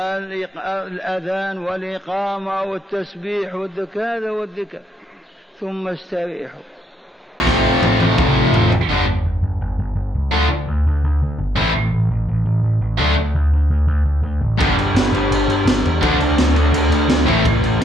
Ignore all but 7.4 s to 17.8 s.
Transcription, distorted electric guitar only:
7.40 8.69 F2 loud
7.40 8.70 C3 loud
7.40 8.71 F3 medium
7.40 8.14 A3 loud
8.89 9.03 G2 medium
8.89 9.03 D3 loud
8.89 9.04 G3 loud
10.31 10.46 D3 loud
10.31 10.46 A3 loud
10.31 10.46 D4 loud
11.56 11.70 A2 loud
11.56 11.71 E3 loud
11.56 11.71 A3 loud
12.98 13.13 D3 medium
12.98 13.13 A3 loud
12.98 13.13 D4 loud
14.59 14.73 G2 loud
14.59 14.74 D3 loud
14.59 14.74 G3 loud
16.01 16.16 D3 loud
16.01 16.16 A3 medium
16.01 16.17 D4 loud
17.26 17.41 A2 medium
17.26 17.41 E3 loud
17.26 17.42 A3 medium

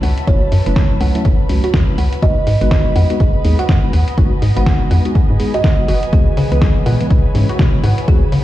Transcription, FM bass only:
0.03 0.13 C#2 loud
0.27 0.46 F#1 loud
0.52 0.62 F#2 loud
0.66 0.96 F#1 medium
1.01 1.11 C#2 loud
1.25 1.35 F#1 loud
1.49 1.60 C#2 loud
1.74 1.84 E2 medium
1.98 2.08 C#2 loud
2.23 2.41 G#1 loud
2.47 2.57 G#2 medium
2.61 2.91 G#1 medium
2.96 3.06 F2 loud
3.20 3.30 G#1 loud
3.44 3.55 D#2 loud
3.69 3.79 F#2 medium
3.93 4.03 D#2 medium
4.18 4.36 G#1 loud
4.42 4.52 G#2 loud
4.57 4.86 G#1 medium
4.91 5.01 F2 loud
5.30 5.37 G#2 medium
5.88 6.07 F#1 medium
6.13 6.31 C#2 loud
6.37 6.47 C#3 loud
6.52 6.81 C#2 medium
6.86 6.96 A#2 loud
7.10 7.21 C#2 loud
7.35 7.45 G#2 loud
7.59 7.69 B2 loud
7.84 7.94 G#2 loud
8.08 8.27 C#2 loud
8.32 8.43 C#3 loud

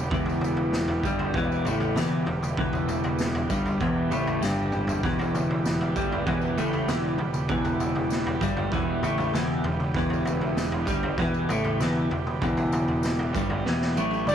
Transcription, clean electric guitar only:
0.12 1.03 E2 medium
1.05 1.34 G2 medium
1.35 1.65 E2 loud
1.66 1.96 A2 loud
1.96 2.26 E2 loud
2.27 2.52 E2 medium
2.58 3.50 E2 loud
3.50 3.80 G2 medium
3.81 4.11 E2 loud
4.11 4.41 A2 medium
4.42 5.03 G2 loud
5.04 5.95 E2 medium
5.96 6.26 G2 medium
6.27 6.57 E2 loud
6.57 6.87 A2 loud
6.89 7.18 E2 loud
7.19 7.44 E2 medium
7.50 8.41 E2 medium
8.41 8.71 G2 loud
8.73 9.03 E2 loud
9.04 9.33 A2 loud
9.35 9.64 E2 loud
9.66 9.90 E2 medium
9.96 10.87 E2 loud
10.88 11.18 G2 medium
11.19 11.49 E2 loud
11.50 11.80 A2 loud
11.81 12.10 E2 loud
12.11 12.36 E2 medium
12.42 13.34 E2 loud
13.35 13.65 G2 medium
13.66 13.97 E2 loud
13.98 14.28 A2 medium
14.28 14.34 G2 loud

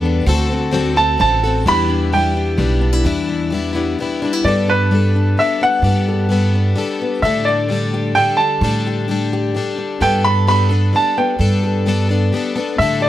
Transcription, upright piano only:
0.97 1.19 A5 medium
1.21 1.68 A5 medium
1.68 2.15 B5 loud
2.13 2.79 G5 medium
4.45 4.69 D5 medium
4.70 5.40 B4 medium
5.39 5.62 E5 medium
5.63 6.51 F#5 medium
7.22 7.47 E5 medium
7.45 8.17 D5 medium
8.15 8.39 G5 medium
8.37 9.27 A5 medium
10.02 10.26 G5 medium
10.24 10.46 B5 medium
10.48 10.91 B5 medium
10.96 11.17 A5 medium
11.18 11.83 G5 medium
12.78 13.00 E5 medium
13.02 13.08 D5 medium

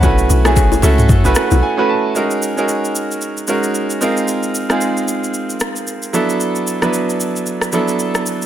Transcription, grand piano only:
0.00 0.36 A3 medium
0.00 0.36 C#4 medium
0.00 0.36 E4 medium
0.00 0.36 F#4 medium
0.00 0.18 C#5 medium
0.00 0.17 F#5 medium
0.04 0.36 B4 loud
0.45 0.76 A3 medium
0.45 0.76 C#4 medium
0.45 0.76 E4 medium
0.45 0.76 F#4 medium
0.45 0.77 G#4 loud
0.82 1.15 A3 medium
0.82 1.15 C#4 medium
0.82 1.16 E4 medium
0.82 1.16 F#4 medium
0.82 1.16 A4 loud
1.24 1.65 A3 medium
1.24 1.65 C#4 medium
1.24 1.66 E4 medium
1.24 1.66 F#4 medium
1.24 1.66 B4 loud
1.36 1.61 F#5 medium
1.63 1.87 G#5 medium
1.77 2.09 A3 medium
1.77 2.09 C#4 medium
1.77 2.09 E4 medium
1.77 2.09 F#4 medium
1.77 2.09 B4 loud
1.89 2.14 A5 medium
2.15 2.48 G#3 medium
2.15 2.48 C#4 medium
2.15 2.48 D#4 medium
2.15 2.49 F#4 medium
2.15 2.49 A#4 medium
2.57 3.31 G#3 medium
2.57 3.31 C#4 medium
2.57 3.31 D#4 medium
2.57 3.31 F#4 medium
2.57 3.32 A#4 medium
3.48 3.99 G#3 medium
3.48 4.01 C#4 medium
3.48 4.00 D#4 medium
3.48 4.02 F#4 medium
3.48 4.01 A#4 medium
4.01 4.54 G#3 medium
4.01 4.54 C4 medium
4.01 4.55 D#4 medium
4.01 4.55 F4 medium
4.01 4.55 A#4 medium
4.69 5.54 G#3 medium
4.69 5.54 C4 medium
4.69 5.54 D#4 medium
4.69 5.54 F4 medium
4.69 5.55 G#4 medium
6.13 6.67 F#3 medium
6.13 6.67 B3 medium
6.13 6.67 D4 medium
6.13 6.67 E4 medium
6.13 6.67 A4 medium
6.82 7.55 F#3 medium
6.82 7.56 B3 medium
6.82 7.56 D4 medium
6.82 7.56 E4 medium
6.82 7.56 B4 medium
7.73 8.38 F#3 medium
7.73 8.38 B3 medium
7.73 8.39 D4 medium
7.73 8.39 E4 medium
7.73 8.39 A4 medium

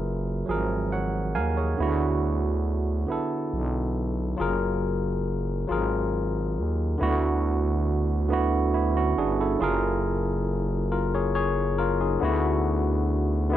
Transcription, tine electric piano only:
0.00 0.10 F#3 medium
0.00 0.11 F4 medium
0.00 0.12 G#4 medium
0.00 0.13 A#4 medium
0.00 1.79 B4 soft
0.00 1.79 E5 medium
0.46 1.41 F3 medium
0.46 1.40 F#3 medium
0.46 0.92 G#4 medium
0.51 0.92 A#4 medium
0.92 1.33 C#5 medium
0.92 1.33 F#5 medium
1.35 1.56 A#4 medium
1.35 1.55 F5 medium
1.35 1.75 G#5 medium
1.57 1.98 G#4 soft
1.57 1.98 C#5 medium
1.77 2.71 D3 medium
1.77 2.72 B3 medium
1.77 2.73 E4 medium
1.82 2.74 F#4 medium
3.07 4.01 D3 medium
3.07 4.02 B3 medium
3.07 4.03 E4 medium
3.12 4.04 A4 medium
4.37 5.31 F#3 medium
4.37 5.32 F4 medium
4.37 5.33 G#4 medium
4.41 5.34 A#4 medium
5.68 6.62 F#3 medium
5.68 6.63 F4 medium
5.68 6.64 G#4 medium
5.72 6.64 A#4 medium
6.98 7.92 D3 medium
6.98 7.93 B3 medium
6.98 7.94 E4 medium
7.03 7.95 F#4 medium
8.29 9.23 D3 medium
8.29 8.73 B3 medium
8.29 8.73 E4 medium
8.33 8.75 F#4 medium
8.74 8.95 B3 soft
8.74 8.94 E4 medium
8.97 9.17 C#4 medium
8.97 9.16 F#4 medium
9.18 9.38 D4 medium
9.18 9.38 G#4 medium
9.41 9.81 E4 soft
9.41 9.81 A4 medium
9.59 10.54 F#3 medium
9.59 10.54 F4 medium
9.59 10.55 G#4 medium
9.64 10.56 A#4 medium
10.92 11.12 F4 medium
10.92 11.12 A#4 medium
11.15 11.34 G#4 medium
11.15 11.34 C#5 medium
11.35 11.76 G#4 medium
11.35 11.76 C#5 medium
11.78 11.99 F4 medium
11.78 11.99 A#4 medium
12.01 12.41 D#4 medium
12.01 12.41 G#4 medium
12.20 13.14 D3 medium
12.20 13.15 B3 medium
12.20 13.16 E4 medium
12.25 13.17 F#4 medium
13.50 13.57 D3 medium
13.50 13.57 B3 medium
13.50 13.57 E4 medium

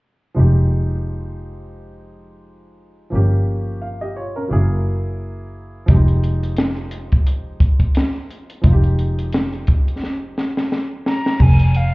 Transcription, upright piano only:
0.34 3.07 F3 medium
0.34 3.08 G#3 soft
0.34 3.09 D#4 medium
0.39 3.10 G4 medium
3.10 4.46 F3 medium
3.10 4.47 A#3 medium
3.10 3.81 C#4 medium
3.15 3.81 G4 medium
3.82 4.00 F5 medium
4.01 4.16 G4 soft
4.01 4.15 D#5 medium
4.16 4.35 F4 soft
4.16 4.35 C#5 medium
4.36 4.69 C#4 soft
4.36 4.69 A#4 medium
4.48 5.84 F#3 medium
4.48 5.85 A#3 medium
4.48 5.86 E4 medium
4.53 5.87 G#4 medium
5.86 8.59 F3 medium
5.86 5.96 G3 soft
5.86 8.61 D#4 medium
5.91 8.62 G#3 medium
5.91 8.61 G4 medium
8.61 11.35 F3 medium
8.61 11.36 G#3 soft
8.61 11.36 D#4 medium
8.67 8.73 F4 soft
8.73 11.40 G4 medium

